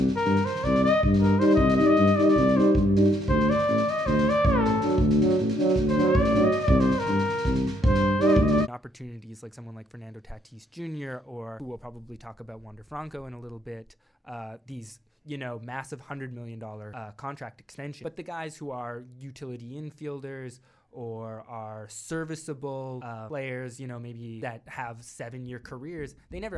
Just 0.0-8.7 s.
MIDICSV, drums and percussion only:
0, 0, Header, 1, 2, 480
1, 0, Start_track
1, 0, Tempo, 380228
1, 1991, Time_signature, 9, 3, 24, 8
1, 5821, Tempo, 375235
1, 11025, End_track
2, 0, Start_track
2, 0, Title_t, "Drums"
2, 94, Note_on_c, 9, 38, 25
2, 214, Note_off_c, 9, 38, 0
2, 214, Note_on_c, 9, 38, 24
2, 315, Note_off_c, 9, 38, 0
2, 315, Note_on_c, 9, 38, 25
2, 441, Note_off_c, 9, 38, 0
2, 449, Note_on_c, 9, 38, 28
2, 575, Note_off_c, 9, 38, 0
2, 579, Note_on_c, 9, 38, 31
2, 696, Note_off_c, 9, 38, 0
2, 696, Note_on_c, 9, 38, 28
2, 802, Note_off_c, 9, 38, 0
2, 802, Note_on_c, 9, 38, 23
2, 805, Note_on_c, 9, 36, 53
2, 928, Note_off_c, 9, 38, 0
2, 932, Note_off_c, 9, 36, 0
2, 943, Note_on_c, 9, 38, 24
2, 1070, Note_off_c, 9, 38, 0
2, 1079, Note_on_c, 9, 38, 25
2, 1206, Note_off_c, 9, 38, 0
2, 1303, Note_on_c, 9, 36, 78
2, 1426, Note_on_c, 9, 38, 23
2, 1429, Note_off_c, 9, 36, 0
2, 1553, Note_off_c, 9, 38, 0
2, 1554, Note_on_c, 9, 38, 27
2, 1681, Note_off_c, 9, 38, 0
2, 1769, Note_on_c, 9, 38, 29
2, 1889, Note_off_c, 9, 38, 0
2, 1889, Note_on_c, 9, 38, 21
2, 1985, Note_on_c, 9, 36, 79
2, 2016, Note_off_c, 9, 38, 0
2, 2111, Note_off_c, 9, 36, 0
2, 2125, Note_on_c, 9, 38, 30
2, 2251, Note_off_c, 9, 38, 0
2, 2258, Note_on_c, 9, 38, 28
2, 2385, Note_off_c, 9, 38, 0
2, 2470, Note_on_c, 9, 38, 20
2, 2596, Note_off_c, 9, 38, 0
2, 2603, Note_on_c, 9, 38, 24
2, 2729, Note_off_c, 9, 38, 0
2, 2755, Note_on_c, 9, 38, 25
2, 2879, Note_off_c, 9, 38, 0
2, 2879, Note_on_c, 9, 38, 24
2, 2976, Note_on_c, 9, 36, 45
2, 2989, Note_off_c, 9, 38, 0
2, 2989, Note_on_c, 9, 38, 23
2, 3102, Note_off_c, 9, 36, 0
2, 3115, Note_off_c, 9, 38, 0
2, 3127, Note_on_c, 9, 38, 21
2, 3253, Note_off_c, 9, 38, 0
2, 3261, Note_on_c, 9, 38, 26
2, 3388, Note_off_c, 9, 38, 0
2, 3470, Note_on_c, 9, 36, 81
2, 3597, Note_off_c, 9, 36, 0
2, 3727, Note_on_c, 9, 38, 22
2, 3833, Note_off_c, 9, 38, 0
2, 3833, Note_on_c, 9, 38, 22
2, 3935, Note_off_c, 9, 38, 0
2, 3935, Note_on_c, 9, 38, 24
2, 4039, Note_off_c, 9, 38, 0
2, 4039, Note_on_c, 9, 38, 21
2, 4140, Note_on_c, 9, 36, 75
2, 4165, Note_off_c, 9, 38, 0
2, 4266, Note_off_c, 9, 36, 0
2, 4285, Note_on_c, 9, 38, 21
2, 4411, Note_off_c, 9, 38, 0
2, 4419, Note_on_c, 9, 38, 23
2, 4521, Note_off_c, 9, 38, 0
2, 4521, Note_on_c, 9, 38, 23
2, 4635, Note_off_c, 9, 38, 0
2, 4635, Note_on_c, 9, 38, 20
2, 4757, Note_off_c, 9, 38, 0
2, 4757, Note_on_c, 9, 38, 27
2, 4883, Note_off_c, 9, 38, 0
2, 4890, Note_on_c, 9, 38, 28
2, 5014, Note_off_c, 9, 38, 0
2, 5014, Note_on_c, 9, 38, 22
2, 5127, Note_on_c, 9, 36, 51
2, 5133, Note_off_c, 9, 38, 0
2, 5133, Note_on_c, 9, 38, 24
2, 5253, Note_off_c, 9, 36, 0
2, 5259, Note_off_c, 9, 38, 0
2, 5275, Note_on_c, 9, 38, 27
2, 5401, Note_off_c, 9, 38, 0
2, 5411, Note_on_c, 9, 38, 22
2, 5537, Note_off_c, 9, 38, 0
2, 5613, Note_on_c, 9, 36, 93
2, 5739, Note_off_c, 9, 36, 0
2, 5863, Note_on_c, 9, 38, 28
2, 5991, Note_off_c, 9, 38, 0
2, 6071, Note_on_c, 9, 38, 32
2, 6175, Note_off_c, 9, 38, 0
2, 6175, Note_on_c, 9, 38, 21
2, 6293, Note_on_c, 9, 36, 85
2, 6303, Note_off_c, 9, 38, 0
2, 6421, Note_off_c, 9, 36, 0
2, 6439, Note_on_c, 9, 38, 29
2, 6567, Note_off_c, 9, 38, 0
2, 6584, Note_on_c, 9, 38, 31
2, 6691, Note_off_c, 9, 38, 0
2, 6691, Note_on_c, 9, 38, 29
2, 6801, Note_off_c, 9, 38, 0
2, 6801, Note_on_c, 9, 38, 22
2, 6929, Note_off_c, 9, 38, 0
2, 6935, Note_on_c, 9, 38, 28
2, 7063, Note_off_c, 9, 38, 0
2, 7073, Note_on_c, 9, 38, 33
2, 7190, Note_off_c, 9, 38, 0
2, 7190, Note_on_c, 9, 38, 27
2, 7284, Note_off_c, 9, 38, 0
2, 7284, Note_on_c, 9, 38, 27
2, 7287, Note_on_c, 9, 36, 68
2, 7412, Note_off_c, 9, 38, 0
2, 7415, Note_off_c, 9, 36, 0
2, 7439, Note_on_c, 9, 38, 30
2, 7567, Note_off_c, 9, 38, 0
2, 7576, Note_on_c, 9, 38, 27
2, 7704, Note_off_c, 9, 38, 0
2, 7789, Note_on_c, 9, 36, 89
2, 7903, Note_on_c, 9, 38, 31
2, 7917, Note_off_c, 9, 36, 0
2, 8031, Note_off_c, 9, 38, 0
2, 8037, Note_on_c, 9, 38, 31
2, 8165, Note_off_c, 9, 38, 0
2, 8251, Note_on_c, 9, 38, 38
2, 8360, Note_off_c, 9, 38, 0
2, 8360, Note_on_c, 9, 38, 27
2, 8468, Note_on_c, 9, 36, 104
2, 8488, Note_off_c, 9, 38, 0
2, 8596, Note_off_c, 9, 36, 0
2, 8610, Note_on_c, 9, 38, 36
2, 8738, Note_off_c, 9, 38, 0
2, 8757, Note_on_c, 9, 38, 35
2, 8856, Note_off_c, 9, 38, 0
2, 8856, Note_on_c, 9, 38, 31
2, 8953, Note_off_c, 9, 38, 0
2, 8953, Note_on_c, 9, 38, 30
2, 9080, Note_off_c, 9, 38, 0
2, 9110, Note_on_c, 9, 38, 32
2, 9238, Note_off_c, 9, 38, 0
2, 9246, Note_on_c, 9, 38, 34
2, 9354, Note_off_c, 9, 38, 0
2, 9354, Note_on_c, 9, 38, 32
2, 9450, Note_off_c, 9, 38, 0
2, 9450, Note_on_c, 9, 38, 26
2, 9453, Note_on_c, 9, 36, 75
2, 9572, Note_off_c, 9, 38, 0
2, 9572, Note_on_c, 9, 38, 28
2, 9581, Note_off_c, 9, 36, 0
2, 9699, Note_off_c, 9, 38, 0
2, 9723, Note_on_c, 9, 38, 32
2, 9851, Note_off_c, 9, 38, 0
2, 9948, Note_on_c, 9, 36, 108
2, 10076, Note_off_c, 9, 36, 0
2, 10082, Note_on_c, 9, 38, 31
2, 10210, Note_off_c, 9, 38, 0
2, 10409, Note_on_c, 9, 38, 31
2, 10516, Note_off_c, 9, 38, 0
2, 10516, Note_on_c, 9, 38, 27
2, 10621, Note_on_c, 9, 36, 102
2, 10644, Note_off_c, 9, 38, 0
2, 10749, Note_off_c, 9, 36, 0
2, 10754, Note_on_c, 9, 38, 32
2, 10882, Note_off_c, 9, 38, 0
2, 10883, Note_on_c, 9, 38, 31
2, 11011, Note_off_c, 9, 38, 0
2, 11025, End_track
0, 0, End_of_file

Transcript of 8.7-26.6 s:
opportunities like someone like Fernando Tatis Jr. or who we'll probably talk about Wander Franco in a little bit. Uh, these you know massive hundred million dollar uh, contract extension, but the guys who are utility infielders or are serviceable uh, players, you know, maybe that have seven year careers, they never